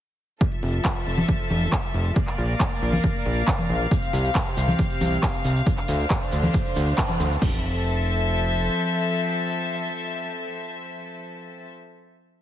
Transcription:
0.41 string section F3 F4 A4 E5, kick, closed hi-hat
0.52 closed hi-hat
0.63 analog synth bass F1, open hi-hat
0.74 closed hi-hat
0.85 kick, clap, closed hi-hat
0.96 closed hi-hat
1.07 analog synth bass F1, open hi-hat
1.12 closed hi-hat
1.18 closed hi-hat, high conga
1.28 kick, closed hi-hat
1.40 closed hi-hat
1.50 analog synth bass F1, open hi-hat, high conga
1.61 closed hi-hat
1.72 kick, clap, closed hi-hat
1.83 closed hi-hat
1.94 analog synth bass F1, open hi-hat
2.05 closed hi-hat
2.16 string section A#3 A#4 D5 F5, kick, closed hi-hat
2.27 clap, closed hi-hat
2.38 analog synth bass A#1, open hi-hat
2.49 closed hi-hat
2.60 kick, clap, closed hi-hat
2.71 closed hi-hat
2.82 analog synth bass A#1, open hi-hat
2.87 closed hi-hat
2.93 closed hi-hat, high conga
3.04 kick, closed hi-hat
3.15 closed hi-hat
3.26 analog synth bass A#1, open hi-hat
3.37 closed hi-hat
3.48 kick, clap, closed hi-hat
3.59 closed hi-hat, high conga
3.69 analog synth bass A#1, open hi-hat
3.80 closed hi-hat
3.91 string section C3 C4 G4, kick, closed hi-hat, shaker
4.02 closed hi-hat, shaker
4.13 analog synth bass C2, open hi-hat, shaker
4.24 closed hi-hat, shaker
4.35 kick, clap, closed hi-hat, shaker
4.46 closed hi-hat, shaker
4.57 analog synth bass C2, open hi-hat, shaker
4.63 closed hi-hat
4.68 closed hi-hat, high conga, shaker
4.79 kick, closed hi-hat, shaker
4.90 closed hi-hat, shaker
5.01 analog synth bass C2, open hi-hat, high conga, shaker
5.12 closed hi-hat, shaker
5.23 kick, clap, closed hi-hat, shaker
5.33 closed hi-hat, shaker
5.45 analog synth bass C2, open hi-hat, shaker
5.56 closed hi-hat, shaker
5.67 string section D3 D4 C5, kick, closed hi-hat, shaker
5.77 clap, closed hi-hat, shaker
5.88 analog synth bass D2, open hi-hat, shaker
5.99 closed hi-hat, shaker
6.10 kick, clap, closed hi-hat, shaker
6.21 closed hi-hat, shaker
6.32 analog synth bass D2, open hi-hat, shaker
6.38 closed hi-hat
6.43 closed hi-hat, high conga, shaker
6.54 kick, closed hi-hat, shaker
6.65 closed hi-hat, shaker
6.76 analog synth bass D2, open hi-hat, shaker
6.86 closed hi-hat, shaker
6.98 kick, clap, closed hi-hat, shaker
7.08 closed hi-hat, high conga, shaker
7.20 analog synth bass D2, open hi-hat, shaker
7.31 closed hi-hat, shaker
7.42 analog synth bass F1, string section F3 C4 A4 E5, kick, crash

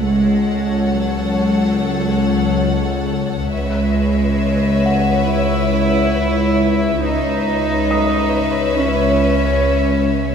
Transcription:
0.06 synth drone C#2, double bass section C#2, cello section G#3, violin section A4 C#5 F#5
0.92 cello section F#3
3.51 double bass section C#2, synth drone C#2, cello section G#3, violin section B4 C#5 E5
4.86 felt piano F#5
5.30 cello section E4
7.03 synth drone C#2, double bass section C#2, cello section D#4, violin section B4 C#5 E5
7.91 felt piano D#6
8.79 cello section C#4

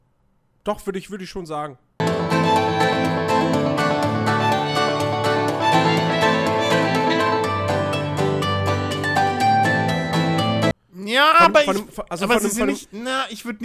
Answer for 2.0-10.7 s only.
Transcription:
Already playing: five-string banjo E4 A4
2.07 steel-string acoustic guitar E2, five-string banjo A3
2.19 five-string banjo E4
2.30 steel-string acoustic guitar E3 A3 C4 E4, mandolin A3 E4 C5 A5, five-string banjo A4
2.43 steel-string acoustic guitar C4 E4, five-string banjo E4, fiddle A5
2.56 steel-string acoustic guitar A2, five-string banjo A3, fiddle G5
2.68 five-string banjo E4, fiddle G5
2.80 steel-string acoustic guitar E3 A3 C4 E4, mandolin A3 E4 C5 A5, five-string banjo A4
2.92 five-string banjo A3, steel-string acoustic guitar C4 E4
3.04 steel-string acoustic guitar E2, five-string banjo E4
3.17 five-string banjo A3
3.28 steel-string acoustic guitar E3 A3 C4 E4, mandolin A3 E4 C5 A5, five-string banjo E4
3.41 steel-string acoustic guitar C4 E4, five-string banjo E4
3.53 steel-string acoustic guitar D3, five-string banjo D4
3.66 five-string banjo A3
3.77 steel-string acoustic guitar D3 A3 D4 F#4, mandolin A3 F#4 D5 F#5, five-string banjo F#4
3.91 five-string banjo A3
4.03 steel-string acoustic guitar A2, five-string banjo D4
4.15 five-string banjo F#4
4.26 steel-string acoustic guitar D3 A3 D4 F#4, mandolin A3 F#4 D5 F#5, five-string banjo A4
4.40 five-string banjo A3, fiddle A5
4.52 steel-string acoustic guitar D3, five-string banjo D4, fiddle G5
4.64 fiddle F#5
4.75 steel-string acoustic guitar D3 A3 D4 F#4, mandolin A3 F#4 D5 F#5, five-string banjo F#4
4.88 five-string banjo A3
5.00 steel-string acoustic guitar A2, five-string banjo D4
5.13 five-string banjo F#4
5.24 steel-string acoustic guitar D3 A3 D4 F#4, mandolin A3 F#4 D5 F#5, five-string banjo A4
5.37 five-string banjo A3
5.48 steel-string acoustic guitar A2, five-string banjo E3
5.60 five-string banjo E4, fiddle A5
5.72 steel-string acoustic guitar E3 A3 C4 E4, mandolin A3 E4 C5 A5, five-string banjo E4, fiddle G5
5.85 five-string banjo A4, fiddle F5
5.97 steel-string acoustic guitar E2, five-string banjo A3, fiddle F#5
6.10 five-string banjo E4, fiddle E5
6.21 steel-string acoustic guitar E3 A3 C4 E4, mandolin A3 E4 C5 A5, five-string banjo A4, fiddle D5
6.34 five-string banjo E4, fiddle C#5
6.46 steel-string acoustic guitar A2, five-string banjo A3, fiddle C5
6.58 five-string banjo E4, fiddle D5
6.70 steel-string acoustic guitar E3 A3 C4 E4, mandolin A3 E4 C5 A5, five-string banjo A3, fiddle B4
6.82 steel-string acoustic guitar C4 E4, five-string banjo E4, fiddle G4
6.95 steel-string acoustic guitar B2, five-string banjo A4, fiddle A4
7.07 five-string banjo E4, fiddle E4
7.19 steel-string acoustic guitar A2, mandolin A3 E4 C5 A5, five-string banjo E4
7.32 five-string banjo A4
7.44 steel-string acoustic guitar G2, mandolin D5
7.68 steel-string acoustic guitar D3 G3 B3 G4, five-string banjo B3 D4 G4
7.93 steel-string acoustic guitar D3, mandolin E5
8.17 steel-string acoustic guitar D3 G3 B3 G4, five-string banjo B3 D4 G4
8.42 steel-string acoustic guitar G2, mandolin D5
8.66 steel-string acoustic guitar D3 G3 B3 G4, five-string banjo B3 D4 G4
8.91 steel-string acoustic guitar D3, mandolin D5
9.04 mandolin A5
9.15 steel-string acoustic guitar D3 G3 B3 G4, five-string banjo B3 D4 G4, mandolin G5
9.27 steel-string acoustic guitar B3 G4
9.40 steel-string acoustic guitar A2, mandolin G5
9.63 steel-string acoustic guitar E3 A3 C4 E4, five-string banjo A3 E4, mandolin A5
9.88 steel-string acoustic guitar E2, mandolin E5
10.13 steel-string acoustic guitar E3 A3 C4 E4, five-string banjo A3 E4, mandolin E5
10.38 steel-string acoustic guitar A2, mandolin D5
10.62 steel-string acoustic guitar E3 A3 C4 E4, five-string banjo A3 E4, mandolin E5

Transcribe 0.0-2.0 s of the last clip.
Doch, würde ich, würd ich schon sagen.